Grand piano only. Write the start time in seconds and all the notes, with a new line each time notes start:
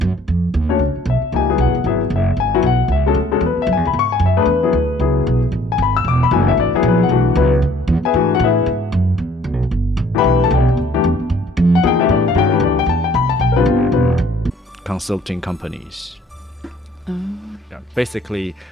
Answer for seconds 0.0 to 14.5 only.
0.69 A3 C#4 D4 F#4 C#5
1.10 E5
1.34 F3 A#3 D#4 G4 G#5
1.50 F#3 B3 E4 G#4
1.61 F#5
1.86 F#3 B3 E4 G#4 E5
2.16 E5
2.40 G#5
2.54 F#3 B3 E4 F#4
2.66 F#5
2.92 E5
3.06 G#3 C#4 F#4 A4
3.32 G#3 C#4 F#4 A4
3.46 B4
3.62 E5
3.73 G#5
3.87 B5
3.99 C#6
4.12 G#5
4.26 E5
4.37 A3 D4 G#4 B4
4.42 B4
4.63 F#3 B3 E4 G#4
5.00 F#3 B3 E4 G#4
5.72 G#5
5.82 B5
5.97 E6
6.08 D6
6.23 B5
6.31 E3 A3 D4 F#4 G#5
6.48 E5
6.60 D5
6.75 F#3 B3 E4 F#4 G#4
6.88 B4
7.03 F#5
7.11 E3 A3 D4 F#4
7.37 F#3 B3 E4 B4
8.05 G#4 B4 E5 G#5
8.15 E3 A3 D4 F#4
8.35 F#4 F#5
8.44 E4 G#4 B4 E5
10.15 E3 A3 D4 G4 B4 E5 B5
10.19 G5
10.44 A4 A5
10.54 G4 D5 E5 G5
10.94 E3 A3 D4 G4
11.75 F#5
11.83 F3 A#3 D#4 G#4 G5
11.99 E3 A3 D4 G4 E5
12.11 D5
12.28 F5
12.35 D#3 G#3 C#4 F#4 G5
12.49 E3 A3 D4 G4 A#4
12.53 B4
12.63 D5
12.79 G5
12.89 A5
13.04 G5
13.15 B5
13.29 A5
13.41 G5
13.52 A#4
13.56 D3 G3 C4 F4 B4
13.93 G3 C4 F4 B4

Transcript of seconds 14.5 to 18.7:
consulting companies. Yeah, basically,